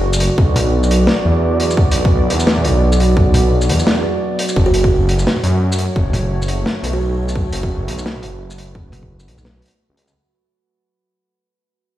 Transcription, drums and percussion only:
0.13 shaker medium
0.20 closed hi-hat medium
0.38 kick loud
0.56 closed hi-hat loud
0.56 mid tom medium
0.83 shaker medium
0.91 closed hi-hat medium
1.07 snare loud
1.60 closed hi-hat medium
1.71 shaker medium
1.77 kick loud
1.91 closed hi-hat medium
2.05 kick loud
2.30 closed hi-hat medium
2.40 shaker soft
2.47 snare loud
2.58 mid tom soft
2.65 closed hi-hat medium
2.92 shaker medium
3.00 closed hi-hat medium
3.17 kick loud
3.34 closed hi-hat medium
3.34 mid tom medium
3.61 shaker medium
3.69 closed hi-hat medium
3.79 shaker medium
3.87 snare loud
4.39 closed hi-hat medium
4.49 shaker medium
4.56 kick loud
4.74 closed hi-hat medium
4.84 kick loud
5.09 closed hi-hat medium
5.19 shaker soft
5.27 snare loud
5.37 mid tom soft
5.44 closed hi-hat medium
5.72 shaker medium
5.78 closed hi-hat medium
5.96 kick loud
6.13 closed hi-hat medium
6.13 mid tom medium
6.42 shaker medium
6.48 closed hi-hat medium
6.66 snare loud
6.84 closed hi-hat medium
7.29 shaker medium
7.36 kick loud
7.53 closed hi-hat medium
7.63 kick loud
7.88 closed hi-hat medium
7.98 shaker medium
8.06 snare loud
8.16 mid tom soft
8.23 closed hi-hat medium
8.50 shaker medium
8.58 closed hi-hat medium
8.75 kick loud
8.92 closed hi-hat medium
8.92 mid tom medium
9.03 kick medium
9.20 shaker medium
9.28 closed hi-hat medium
9.38 mid tom medium
9.38 shaker medium
9.45 snare loud
9.62 closed hi-hat soft
9.65 closed hi-hat medium
9.68 closed hi-hat medium
9.97 closed hi-hat medium
10.08 shaker medium

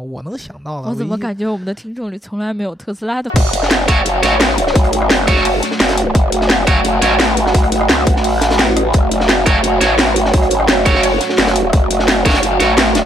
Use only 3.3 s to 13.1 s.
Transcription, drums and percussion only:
3.36 kick loud
3.36 closed hi-hat medium
3.36 crash loud
3.53 closed hi-hat loud
3.53 closed hi-hat medium
3.63 snare medium
3.71 snare loud
3.71 closed hi-hat medium
3.71 closed hi-hat loud
3.88 kick loud
3.88 closed hi-hat loud
3.88 closed hi-hat medium
4.06 closed hi-hat medium
4.23 snare medium
4.23 closed hi-hat loud
4.23 closed hi-hat medium
4.32 cross-stick soft
4.40 snare loud
4.40 closed hi-hat medium
4.49 cross-stick soft
4.49 snare soft
4.58 closed hi-hat loud
4.58 closed hi-hat medium
4.67 snare medium
4.75 kick loud
4.75 closed hi-hat medium
4.84 cross-stick soft
4.84 closed hi-hat soft
4.93 closed hi-hat medium
4.93 closed hi-hat loud
5.02 cross-stick soft
5.10 snare loud
5.10 closed hi-hat medium
5.28 kick loud
5.28 closed hi-hat medium
5.36 snare soft
5.45 closed hi-hat medium
5.45 open hi-hat medium
5.63 snare soft
5.63 closed hi-hat medium
5.71 snare medium
5.80 snare loud
5.80 closed hi-hat medium
5.89 snare loud
5.89 closed hi-hat medium
5.98 closed hi-hat loud
5.98 closed hi-hat medium
6.15 kick loud
6.15 closed hi-hat medium
6.32 closed hi-hat medium
6.32 closed hi-hat loud
6.41 snare medium
6.49 snare loud
6.49 closed hi-hat medium
6.67 kick loud
6.67 closed hi-hat loud
6.67 closed hi-hat medium
6.85 closed hi-hat medium
7.02 snare medium
7.02 closed hi-hat medium
7.11 cross-stick soft
7.20 snare loud
7.20 closed hi-hat medium
7.20 closed hi-hat loud
7.28 cross-stick soft
7.28 snare soft
7.37 closed hi-hat loud
7.37 closed hi-hat medium
7.47 snare medium
7.54 kick loud
7.54 closed hi-hat loud
7.54 closed hi-hat medium
7.63 cross-stick soft
7.63 closed hi-hat soft
7.72 closed hi-hat medium
7.81 cross-stick soft
7.89 snare loud
7.89 closed hi-hat medium
8.07 kick loud
8.07 closed hi-hat medium
8.16 snare medium
8.24 closed hi-hat medium
8.24 open hi-hat medium
8.41 snare loud
8.41 closed hi-hat loud
8.41 closed hi-hat medium
8.50 snare loud
8.50 closed hi-hat medium
8.59 snare loud
8.59 closed hi-hat medium
8.76 cross-stick medium
8.76 closed hi-hat medium
8.93 kick loud
8.93 closed hi-hat loud
8.93 closed hi-hat medium
9.11 closed hi-hat medium
9.20 snare medium
9.29 snare loud
9.29 closed hi-hat medium
9.46 kick loud
9.46 closed hi-hat medium
9.64 closed hi-hat medium
9.81 snare medium
9.81 closed hi-hat medium
9.90 cross-stick soft
9.99 snare loud
9.99 closed hi-hat medium
9.99 closed hi-hat loud
10.07 cross-stick soft
10.07 snare soft
10.16 closed hi-hat medium
10.16 closed hi-hat loud
10.25 snare medium
10.34 kick loud
10.34 closed hi-hat medium
10.42 cross-stick soft
10.42 closed hi-hat soft
10.51 closed hi-hat medium
10.51 closed hi-hat loud
10.60 cross-stick soft
10.68 snare loud
10.68 closed hi-hat loud
10.68 closed hi-hat medium
10.86 kick loud
10.86 closed hi-hat medium
10.94 snare soft
11.03 closed hi-hat medium
11.03 open hi-hat medium
11.21 snare medium
11.21 closed hi-hat medium
11.29 snare medium
11.38 snare loud
11.38 closed hi-hat medium
11.47 snare loud
11.47 closed hi-hat medium
11.56 closed hi-hat loud
11.56 closed hi-hat medium
11.73 kick loud
11.73 closed hi-hat medium
11.91 closed hi-hat medium
11.91 closed hi-hat loud
11.99 snare medium
12.08 snare loud
12.08 closed hi-hat medium
12.08 closed hi-hat loud
12.25 kick loud
12.25 snare medium
12.25 closed hi-hat loud
12.25 closed hi-hat medium
12.30 snare medium
12.30 closed hi-hat medium
12.34 snare loud
12.34 closed hi-hat medium
12.43 closed hi-hat medium
12.60 snare medium
12.60 closed hi-hat medium
12.60 closed hi-hat loud
12.77 snare loud
12.77 closed hi-hat loud
12.77 closed hi-hat medium
12.86 cross-stick soft
12.86 snare soft
12.95 snare loud
12.95 closed hi-hat medium
12.95 closed hi-hat loud

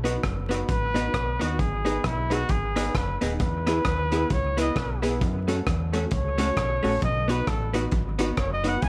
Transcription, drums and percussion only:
0.05 closed hi-hat medium
0.23 kick loud
0.23 cross-stick loud
0.23 closed hi-hat medium
0.51 closed hi-hat medium
0.69 kick loud
0.69 closed hi-hat medium
0.96 closed hi-hat medium
1.14 kick loud
1.14 cross-stick loud
1.14 closed hi-hat medium
1.41 closed hi-hat medium
1.59 kick loud
1.59 closed hi-hat medium
1.86 closed hi-hat medium
2.04 kick loud
2.04 cross-stick loud
2.04 closed hi-hat medium
2.31 closed hi-hat medium
2.49 kick loud
2.49 closed hi-hat medium
2.77 cross-stick medium
2.77 closed hi-hat loud
2.95 kick loud
2.95 cross-stick loud
2.95 closed hi-hat medium
3.21 closed hi-hat medium
3.40 kick loud
3.40 closed hi-hat medium
3.67 cross-stick medium
3.67 closed hi-hat medium
3.85 kick loud
3.85 cross-stick loud
3.85 closed hi-hat medium
4.12 closed hi-hat medium
4.30 kick loud
4.30 closed hi-hat medium
4.58 closed hi-hat loud
4.76 kick loud
4.76 cross-stick loud
4.76 closed hi-hat medium
5.03 closed hi-hat medium
5.21 kick loud
5.21 closed hi-hat medium
5.48 closed hi-hat medium
5.67 kick loud
5.67 cross-stick loud
5.67 closed hi-hat medium
5.94 closed hi-hat medium
6.11 kick loud
6.11 closed hi-hat medium
6.38 closed hi-hat loud
6.57 kick loud
6.57 cross-stick loud
6.57 closed hi-hat medium
6.84 open hi-hat medium
7.02 kick loud
7.02 closed hi-hat medium
7.29 closed hi-hat medium
7.47 kick loud
7.47 cross-stick loud
7.47 closed hi-hat medium
7.74 closed hi-hat medium
7.92 kick loud
7.92 closed hi-hat medium
8.19 closed hi-hat loud
8.37 kick loud
8.37 cross-stick loud
8.37 closed hi-hat medium
8.64 closed hi-hat medium
8.82 kick loud
8.82 closed hi-hat medium

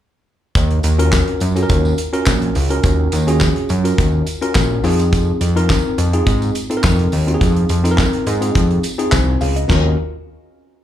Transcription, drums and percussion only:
0.55 kick loud
0.55 closed hi-hat medium
0.55 tambourine medium
0.71 closed hi-hat soft
0.83 closed hi-hat medium
0.83 tambourine medium
0.99 closed hi-hat medium
1.12 kick loud
1.12 snare loud
1.12 clap medium
1.12 tambourine loud
1.27 closed hi-hat soft
1.40 closed hi-hat medium
1.40 tambourine soft
1.56 closed hi-hat medium
1.56 tambourine soft
1.69 kick loud
1.69 closed hi-hat medium
1.69 tambourine soft
1.85 tambourine soft
1.98 closed hi-hat medium
1.98 tambourine medium
2.13 closed hi-hat soft
2.26 kick loud
2.26 snare loud
2.26 clap medium
2.26 tambourine medium
2.42 closed hi-hat soft
2.55 open hi-hat medium
2.55 tambourine soft
2.70 closed hi-hat medium
2.83 kick loud
2.83 closed hi-hat medium
2.83 tambourine soft
3.12 closed hi-hat medium
3.12 tambourine medium
3.28 closed hi-hat medium
3.28 tambourine soft
3.41 kick loud
3.41 snare loud
3.41 clap medium
3.41 tambourine loud
3.56 closed hi-hat soft
3.69 closed hi-hat medium
3.69 tambourine soft
3.85 closed hi-hat medium
3.85 tambourine soft
3.98 kick loud
3.98 closed hi-hat medium
3.98 tambourine soft
4.26 closed hi-hat medium
4.26 tambourine medium
4.42 closed hi-hat medium
4.55 kick loud
4.55 snare loud
4.55 clap medium
4.55 tambourine loud
4.84 open hi-hat medium
4.84 tambourine soft
4.99 closed hi-hat medium
4.99 tambourine soft
5.13 kick loud
5.13 closed hi-hat medium
5.13 tambourine soft
5.41 closed hi-hat medium
5.41 tambourine medium
5.57 closed hi-hat medium
5.70 kick loud
5.70 snare loud
5.70 clap medium
5.70 tambourine medium
5.98 closed hi-hat medium
5.98 tambourine soft
6.13 closed hi-hat soft
6.27 kick loud
6.27 closed hi-hat medium
6.27 tambourine soft
6.42 closed hi-hat soft
6.42 tambourine soft
6.55 closed hi-hat medium
6.55 tambourine medium
6.71 closed hi-hat soft
6.83 kick loud
6.83 snare loud
6.83 clap medium
6.83 tambourine medium
6.99 closed hi-hat soft
7.12 open hi-hat medium
7.12 tambourine soft
7.28 closed hi-hat medium
7.41 kick loud
7.41 closed hi-hat medium
7.41 tambourine soft
7.56 closed hi-hat soft
7.69 closed hi-hat medium
7.69 tambourine soft
7.85 closed hi-hat medium
7.85 tambourine soft
7.98 kick loud
7.98 snare loud
7.98 clap medium
7.98 tambourine medium
8.13 closed hi-hat soft
8.26 closed hi-hat medium
8.26 tambourine soft
8.42 closed hi-hat soft
8.42 tambourine soft
8.55 kick loud
8.55 closed hi-hat medium
8.55 tambourine soft
8.71 closed hi-hat soft
8.83 closed hi-hat medium
8.83 tambourine medium
8.99 closed hi-hat medium
9.12 kick loud
9.12 snare loud
9.12 clap medium
9.12 tambourine medium
9.41 open hi-hat medium
9.41 tambourine soft
9.56 closed hi-hat soft
9.70 kick medium
9.70 snare medium
9.70 tambourine medium
9.70 crash medium

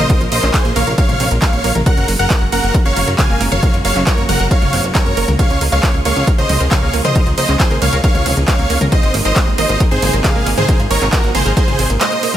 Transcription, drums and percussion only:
0.10 kick loud
0.10 closed hi-hat medium
0.10 ride medium
0.21 closed hi-hat soft
0.32 open hi-hat loud
0.32 ride medium
0.43 clap soft
0.43 closed hi-hat medium
0.54 kick loud
0.54 clap loud
0.54 closed hi-hat medium
0.54 ride medium
0.65 closed hi-hat soft
0.76 open hi-hat loud
0.76 mid tom medium
0.76 ride medium
0.87 closed hi-hat medium
0.98 kick loud
0.98 closed hi-hat medium
0.98 ride medium
1.09 closed hi-hat soft
1.09 mid tom medium
1.20 open hi-hat loud
1.20 ride medium
1.31 closed hi-hat medium
1.42 kick loud
1.42 clap loud
1.42 closed hi-hat medium
1.42 ride medium
1.53 closed hi-hat soft
1.64 open hi-hat loud
1.64 ride medium
1.75 closed hi-hat medium
1.75 mid tom medium
1.86 kick loud
1.86 closed hi-hat medium
1.86 ride medium
1.97 closed hi-hat soft
2.08 open hi-hat loud
2.08 ride medium
2.19 closed hi-hat medium
2.30 kick loud
2.30 clap loud
2.30 closed hi-hat medium
2.30 ride medium
2.52 open hi-hat loud
2.52 ride medium
2.63 closed hi-hat medium
2.74 kick loud
2.74 closed hi-hat medium
2.74 ride medium
2.85 closed hi-hat soft
2.96 open hi-hat loud
2.96 mid tom medium
2.96 ride medium
3.07 closed hi-hat medium
3.19 kick loud
3.19 clap loud
3.19 closed hi-hat medium
3.19 mid tom medium
3.19 ride medium
3.41 open hi-hat loud
3.41 ride medium
3.52 closed hi-hat medium
3.52 mid tom medium
3.63 kick loud
3.63 closed hi-hat medium
3.63 ride medium
3.74 closed hi-hat soft
3.85 open hi-hat loud
3.85 ride medium
3.96 clap soft
3.96 closed hi-hat medium
4.07 kick loud
4.07 clap loud
4.07 closed hi-hat medium
4.07 ride medium
4.18 closed hi-hat soft
4.29 open hi-hat loud
4.29 mid tom medium
4.29 ride medium
4.40 closed hi-hat medium
4.51 kick loud
4.51 closed hi-hat medium
4.51 ride medium
4.62 closed hi-hat soft
4.62 mid tom medium
4.73 open hi-hat loud
4.73 ride medium
4.84 closed hi-hat medium
4.95 kick loud
4.95 clap loud
4.95 closed hi-hat medium
4.95 ride medium
5.06 closed hi-hat soft
5.17 open hi-hat medium
5.17 ride medium
5.28 closed hi-hat medium
5.28 mid tom medium
5.39 kick loud
5.39 closed hi-hat medium
5.39 ride medium
5.50 closed hi-hat soft
5.61 open hi-hat loud
5.61 ride medium
5.72 closed hi-hat medium
5.83 kick loud
5.83 clap loud
5.83 closed hi-hat medium
5.83 ride medium
6.05 open hi-hat medium
6.05 ride medium
6.16 closed hi-hat medium
6.27 kick loud
6.27 closed hi-hat medium
6.27 ride medium
6.38 closed hi-hat soft
6.49 open hi-hat loud
6.49 mid tom medium
6.49 ride medium
6.60 closed hi-hat medium
6.71 kick loud
6.71 clap loud
6.71 closed hi-hat medium
6.71 mid tom medium
6.71 ride medium
6.93 open hi-hat loud
6.93 ride medium
7.05 closed hi-hat medium
7.05 mid tom medium
7.16 kick loud
7.16 closed hi-hat medium
7.16 ride medium
7.27 closed hi-hat soft
7.38 open hi-hat loud
7.38 ride medium
7.49 clap soft
7.49 closed hi-hat medium
7.60 kick loud
7.60 clap loud
7.60 closed hi-hat medium
7.60 ride medium
7.71 closed hi-hat soft
7.82 open hi-hat medium
7.82 mid tom medium
7.82 ride medium
7.93 closed hi-hat medium
8.04 kick loud
8.04 closed hi-hat medium
8.04 ride medium
8.15 closed hi-hat soft
8.15 mid tom medium
8.26 open hi-hat loud
8.26 ride medium
8.37 closed hi-hat medium
8.48 kick loud
8.48 clap loud
8.48 closed hi-hat medium
8.48 ride medium
8.59 closed hi-hat soft
8.70 open hi-hat medium
8.70 ride medium
8.81 closed hi-hat medium
8.81 mid tom medium
8.92 kick loud
8.92 closed hi-hat medium
8.92 ride medium
9.03 closed hi-hat soft
9.14 open hi-hat loud
9.14 ride medium
9.25 closed hi-hat medium
9.36 kick loud
9.36 clap loud
9.36 closed hi-hat medium
9.36 ride medium
9.58 open hi-hat medium
9.58 ride medium
9.69 closed hi-hat medium
9.80 kick loud
9.80 closed hi-hat medium
9.80 ride medium
9.91 closed hi-hat soft
10.02 open hi-hat loud
10.02 mid tom medium
10.02 ride medium
10.13 closed hi-hat medium
10.24 kick loud
10.24 clap loud
10.24 closed hi-hat medium
10.24 mid tom medium
10.24 ride medium
10.46 open hi-hat medium
10.46 ride medium
10.57 closed hi-hat medium
10.57 mid tom medium
10.69 kick loud
10.69 closed hi-hat medium
10.69 ride medium
10.80 closed hi-hat soft
10.91 open hi-hat loud
10.91 ride medium
11.02 clap soft
11.02 closed hi-hat medium
11.13 kick loud
11.13 clap loud
11.13 closed hi-hat medium
11.13 ride medium
11.24 closed hi-hat soft
11.35 open hi-hat medium
11.35 mid tom medium
11.35 ride medium
11.46 closed hi-hat medium
11.57 kick loud
11.57 closed hi-hat medium
11.57 ride medium
11.68 closed hi-hat soft
11.68 mid tom medium
11.79 open hi-hat loud
11.79 ride medium
11.90 closed hi-hat medium
12.01 clap loud
12.01 closed hi-hat medium
12.01 ride medium
12.12 closed hi-hat soft
12.23 open hi-hat medium
12.23 ride medium

